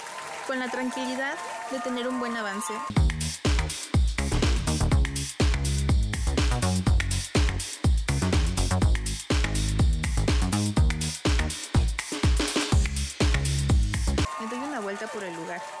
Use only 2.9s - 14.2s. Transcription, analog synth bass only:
2.97 3.27 D#2 loud
3.58 3.66 D#2 loud
4.18 4.28 C#2 loud
4.32 4.39 D#1 loud
4.43 4.58 A#2 medium
4.56 4.64 D#1 medium
4.67 4.76 D#2 medium
4.80 4.88 D#1 medium
4.92 5.23 C#2 medium
5.54 5.91 C#2 loud
5.89 6.20 G#2 loud
6.27 6.34 C#2 medium
6.51 6.59 B2 medium
6.62 6.80 F#2 medium
6.87 7.18 F#1 loud
7.49 7.56 F#1 loud
8.09 8.18 C#2 loud
8.22 8.30 F#2 medium
8.33 8.48 D#2 medium
8.46 8.54 F#2 medium
8.57 8.67 F#1 medium
8.71 8.78 F#2 medium
8.82 9.13 G#1 loud
9.44 9.81 G#1 loud
9.79 10.10 D#2 loud
10.17 10.25 G#1 medium
10.42 10.49 F#2 medium
10.53 10.70 G#2 medium
10.77 11.08 D#2 loud
11.39 11.47 D#2 loud
11.75 11.84 A#1 loud
12.72 13.03 C#2 loud
13.34 13.71 C#2 loud
13.70 14.01 G#2 loud
14.07 14.15 C#2 medium

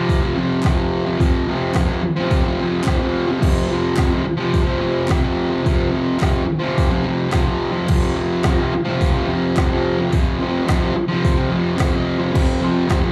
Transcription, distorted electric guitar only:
0.00 0.23 C3 medium
0.00 0.20 F3 medium
0.21 0.36 C3 medium
0.21 0.38 F3 medium
0.35 0.62 F2 medium
0.35 0.64 C3 medium
0.35 0.66 F3 medium
0.62 1.19 F2 medium
0.62 0.78 C3 loud
0.66 0.75 F3 loud
0.75 1.07 C3 medium
0.75 1.05 F3 medium
1.05 1.19 C3 medium
1.05 1.21 F3 medium
1.19 1.46 F2 medium
1.19 1.47 C3 loud
1.19 1.49 F3 loud
1.47 1.72 F2 medium
1.47 1.73 C3 medium
1.47 1.75 F3 medium
1.72 2.02 F2 medium
1.72 1.88 C3 medium
1.72 1.86 F3 medium
1.87 2.02 C3 medium
1.87 2.03 F3 medium
2.03 muted distorted electric guitar stroke soft
2.16 2.45 C3 medium
2.16 2.43 F3 medium
2.44 2.59 C3 medium
2.44 2.61 F3 medium
2.58 2.83 F2 medium
2.58 2.84 C3 medium
2.58 2.87 F3 medium
2.83 3.40 F2 loud
2.83 3.01 C3 loud
2.83 2.98 F3 loud
2.99 3.30 C3 medium
2.99 3.27 F3 medium
3.28 3.41 C3 medium
3.28 3.43 F3 medium
3.40 3.68 F2 medium
3.40 3.69 C3 loud
3.40 3.71 F3 loud
3.68 3.96 F2 medium
3.68 3.97 C3 medium
3.68 3.99 F3 medium
3.96 4.24 F2 medium
3.96 4.13 C3 medium
3.96 4.10 F3 medium
4.10 4.24 C3 medium
4.10 4.26 F3 medium
4.24 muted distorted electric guitar stroke soft
4.37 4.65 C3 medium
4.37 4.62 F3 medium
4.63 4.78 C3 medium
4.63 4.81 F3 medium
4.78 5.07 F2 medium
4.78 5.07 C3 medium
4.78 5.09 F3 medium
5.07 5.63 F2 medium
5.07 5.23 C3 loud
5.07 5.21 F3 loud
5.22 5.52 C3 medium
5.22 5.50 F3 medium
5.51 5.64 C3 medium
5.51 5.67 F3 medium
5.63 5.90 F2 medium
5.63 5.91 C3 loud
5.63 5.93 F3 loud
5.90 6.19 F2 medium
5.90 6.19 C3 medium
5.90 6.22 F3 medium
6.19 6.45 F2 medium
6.19 6.34 C3 medium
6.19 6.31 F3 medium
6.32 6.44 C3 medium
6.32 6.45 F3 medium
6.45 muted distorted electric guitar stroke soft
6.59 6.90 C3 medium
6.59 6.89 F3 medium
6.89 7.04 C3 medium
6.89 7.06 F3 medium
7.03 7.29 F2 medium
7.03 7.30 C3 medium
7.03 7.32 F3 medium
7.29 7.85 F2 medium
7.29 7.47 C3 loud
7.29 7.44 F3 loud
7.44 7.72 F3 medium
7.49 7.74 C3 medium
7.72 7.86 C3 medium
7.72 7.90 F3 medium
7.85 8.15 F2 medium
7.85 8.16 C3 medium
7.90 8.18 F3 medium
8.15 8.43 F2 medium
8.15 8.45 C3 medium
8.15 8.47 F3 medium
8.44 8.72 F2 medium
8.44 8.60 C3 medium
8.48 8.57 F3 medium
8.58 8.72 C3 medium
8.58 8.74 F3 medium
8.72 muted distorted electric guitar stroke soft
8.84 9.15 C3 medium
8.84 9.13 F3 medium
9.13 9.27 C3 medium
9.13 9.30 F3 medium
9.26 9.55 F2 medium
9.26 9.55 C3 medium
9.30 9.58 F3 medium
9.56 10.10 F2 medium
9.56 9.73 C3 loud
9.56 9.70 F3 loud
9.70 9.99 C3 medium
9.70 9.98 F3 medium
9.98 10.11 C3 medium
9.98 10.15 F3 medium
10.11 10.38 F2 medium
10.11 10.40 C3 medium
10.15 10.42 F3 loud
10.39 10.66 F2 medium
10.39 10.67 C3 medium
10.39 10.69 F3 medium
10.66 10.94 F2 medium
10.66 10.82 C3 loud
10.66 10.79 F3 medium
10.80 10.93 C3 medium
10.80 10.96 F3 medium
10.94 muted distorted electric guitar stroke soft
11.08 11.36 C3 medium
11.08 11.33 F3 medium
11.34 11.51 C3 medium
11.34 11.52 F3 medium
11.50 11.76 F2 medium
11.50 11.77 C3 medium
11.50 11.79 F3 medium
11.77 12.32 F2 loud
11.77 11.94 C3 loud
11.77 11.91 F3 loud
11.92 12.20 C3 medium
11.92 12.18 F3 medium
12.19 12.33 C3 medium
12.19 12.35 F3 medium
12.33 12.60 F2 medium
12.33 12.61 C3 loud
12.33 12.64 F3 loud
12.61 12.87 F2 medium
12.61 12.88 C3 medium
12.61 12.90 F3 medium
12.87 13.12 F2 medium
12.87 13.03 C3 medium
12.87 13.00 F3 medium
13.00 13.12 C3 medium
13.00 13.12 F3 medium

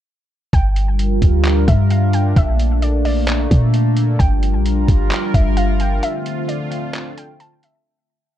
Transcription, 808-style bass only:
0.53 1.19 G1 loud
1.22 1.66 D2 loud
1.68 2.34 G2 loud
2.36 3.47 A#1 loud
3.51 4.17 A#2 loud
4.20 4.56 G1 loud
4.54 4.87 A#1 loud
4.88 5.10 G1 loud
5.34 6.00 G1 loud

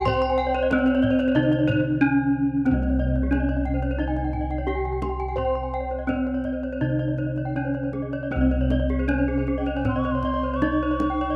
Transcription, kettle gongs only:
0.00 1.34 C2 loud
0.06 1.97 C5 medium
0.71 0.79 C#4 soft
1.35 3.28 C3 medium
2.02 2.10 C#4 soft
2.66 4.64 C4 medium
2.71 6.80 C2 loud
3.31 3.39 C#4 medium
4.67 4.75 C#4 soft
5.36 7.51 C5 medium
6.09 6.17 C#4 medium
6.81 9.05 C3 medium
7.55 7.63 C#4 soft
8.31 10.58 C4 medium
8.36 11.36 C2 loud
9.09 9.17 C#4 soft
10.63 10.71 C#4 soft

